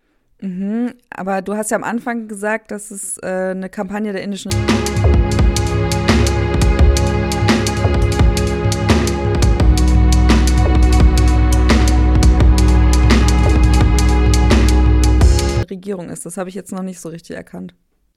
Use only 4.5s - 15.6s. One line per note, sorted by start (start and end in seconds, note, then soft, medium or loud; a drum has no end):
4.50 5.02 C#2 medium
4.50 9.56 E3 medium
4.50 9.56 G#3 medium
4.50 9.56 C#4 medium
4.50 9.56 G#4 medium
4.50 closed hi-hat medium
4.50 mid tom medium
4.69 snare loud
4.69 mid tom medium
4.86 closed hi-hat medium
4.96 mid tom medium
4.96 open hi-hat soft
5.04 6.08 C#2 loud
5.14 kick medium
5.14 mid tom medium
5.31 mid tom medium
5.31 open hi-hat medium
5.39 kick loud
5.56 closed hi-hat medium
5.56 mid tom medium
5.67 open hi-hat soft
5.74 mid tom medium
5.92 closed hi-hat medium
5.92 mid tom medium
6.09 6.78 C#2 loud
6.09 snare loud
6.09 open hi-hat soft
6.19 snare soft
6.19 mid tom medium
6.27 closed hi-hat medium
6.37 mid tom medium
6.54 kick medium
6.54 mid tom medium
6.62 kick loud
6.62 closed hi-hat medium
6.79 7.83 C#2 loud
6.79 kick loud
6.79 mid tom medium
6.97 closed hi-hat medium
6.97 mid tom soft
7.02 mid tom soft
7.07 mid tom soft
7.07 open hi-hat soft
7.11 mid tom soft
7.14 mid tom medium
7.32 closed hi-hat medium
7.42 mid tom medium
7.49 snare loud
7.59 mid tom medium
7.67 closed hi-hat medium
7.77 mid tom medium
7.77 open hi-hat soft
7.84 8.88 C#2 loud
7.94 kick medium
8.02 mid tom medium
8.02 open hi-hat soft
8.12 open hi-hat medium
8.19 kick loud
8.19 mid tom medium
8.37 closed hi-hat medium
8.37 mid tom medium
8.47 open hi-hat soft
8.65 mid tom medium
8.72 closed hi-hat medium
8.82 mid tom medium
8.90 9.59 C#2 loud
8.90 snare loud
8.90 open hi-hat soft
9.00 snare soft
9.00 mid tom medium
9.07 closed hi-hat medium
9.25 mid tom medium
9.35 kick medium
9.42 kick loud
9.42 closed hi-hat medium
9.42 mid tom medium
9.60 10.64 B1 loud
9.60 15.17 D3 medium
9.60 15.17 F#3 medium
9.60 15.17 B3 medium
9.60 12.38 F#4 medium
9.60 kick loud
9.70 mid tom medium
9.78 closed hi-hat medium
9.88 open hi-hat soft
9.95 mid tom medium
10.12 closed hi-hat medium
10.12 mid tom medium
10.30 snare loud
10.30 mid tom medium
10.47 closed hi-hat medium
10.58 mid tom medium
10.58 open hi-hat soft
10.65 11.69 B1 loud
10.75 kick medium
10.75 mid tom medium
10.83 open hi-hat soft
10.93 mid tom soft
10.93 open hi-hat medium
11.00 kick loud
11.18 closed hi-hat medium
11.18 mid tom medium
11.28 open hi-hat soft
11.35 mid tom medium
11.53 closed hi-hat medium
11.53 mid tom medium
11.70 12.39 B1 loud
11.70 snare loud
11.70 open hi-hat soft
11.80 snare soft
11.80 mid tom medium
11.88 closed hi-hat medium
11.98 mid tom medium
12.15 kick medium
12.15 mid tom medium
12.23 kick loud
12.23 closed hi-hat medium
12.40 13.45 B1 loud
12.40 15.18 G#4 medium
12.40 kick loud
12.40 mid tom medium
12.58 closed hi-hat medium
12.58 mid tom medium
12.68 open hi-hat soft
12.76 mid tom medium
12.93 closed hi-hat medium
13.03 mid tom medium
13.11 snare loud
13.21 mid tom medium
13.28 closed hi-hat medium
13.39 mid tom medium
13.39 open hi-hat soft
13.43 14.50 B1 loud
13.43 open hi-hat soft
13.49 open hi-hat soft
13.56 kick medium
13.63 mid tom medium
13.63 open hi-hat soft
13.74 open hi-hat medium
13.81 kick loud
13.81 mid tom medium
13.99 closed hi-hat medium
13.99 mid tom medium
14.09 open hi-hat soft
14.26 mid tom medium
14.34 closed hi-hat medium
14.44 mid tom medium
14.51 15.20 B1 loud
14.51 snare loud
14.51 open hi-hat soft
14.61 snare soft
14.61 mid tom medium
14.69 closed hi-hat medium
14.86 mid tom medium
15.04 closed hi-hat medium
15.04 mid tom medium
15.21 15.63 C#2 loud
15.21 15.63 E3 medium
15.21 15.63 G#3 medium
15.21 15.63 C#4 medium
15.21 15.63 G#4 medium
15.21 kick loud
15.21 crash loud
15.31 mid tom medium
15.39 closed hi-hat medium
15.49 open hi-hat soft
15.56 mid tom medium